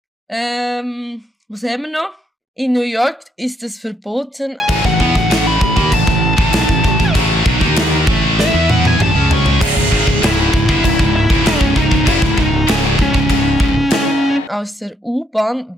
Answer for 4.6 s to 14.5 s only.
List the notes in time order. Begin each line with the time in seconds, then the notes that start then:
Already playing: G#5
4.68 A1 A2 E3, kick, china
4.84 A1 A2 E3 F#5, kick
5.00 E2 E3 B3, kick
5.15 A1 A2 E3, kick
5.30 A1 A2 E3 A3, snare, china
5.47 B5
5.61 A1 A2 E3, kick
5.76 D#2 D#3 A#3, kick
5.91 A1 A2 E3 A5, kick, china
6.07 A1 A2 E3, kick
6.37 A1 A2 E3, kick
6.52 B1 B2 F#3, snare, china
6.68 A1 A2 E3, kick
6.84 A1 A2 E3, kick
7.00 A1 A2 E3, kick
7.14 A1 A2 E3 A3, kick, china
7.45 B1 B2 F#3, kick
7.60 D#2 D#3 A#3 D#4, kick
7.76 snare, china
8.06 A1 A2 E3 A3, kick
8.39 E5, snare
8.53 E2 E3 B3 E4
8.70 F#5, high tom
8.85 G#5, high tom
8.99 A1 A2 E3 A5, mid tom
9.14 C#2 C#3 G#3 C#4
9.31 C#6, floor tom
9.46 floor tom
9.60 C#1 C#2 G#2 G#4, kick, crash, china
9.76 C#1 C#2 G#2, kick
9.92 G#1 G#2 D#3, kick
10.07 C#1 C#2 G#2, kick
10.22 C#1 C#2 G#2 C#3 E4, snare, china
10.53 C#1 C#2 G#2, kick
10.68 G1 G2 D3, kick
10.84 C#1 C#2 G#2 E4, kick, china
10.99 C#1 C#2 G#2, kick
11.16 E4
11.30 C#1 C#2 G#2, kick
11.45 E1 E2 B2 C#4, snare, china
11.61 C#1 C#2 G#2, kick
11.76 C#1 C#2 G#2 D#4, kick
11.91 C#1 C#2 G#2, kick
12.06 F#1 F#2 C#3 E4, kick, china
12.22 C#1 C#2 G#2, kick
12.37 C#1 C#2 G#2 D#4, kick
12.67 C#1 C#2 G#2 C#3 C#4, snare, china
12.98 C#1 C#2 G#2 C#4, kick
13.14 C#1 C#2 G#2, kick
13.30 C#1 C#2 G#2, kick, china
13.60 C#1 C#2 G#2, kick
13.91 C#4, snare, china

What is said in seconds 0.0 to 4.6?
Ähm, was haben wir noch? In New York ist es verboten,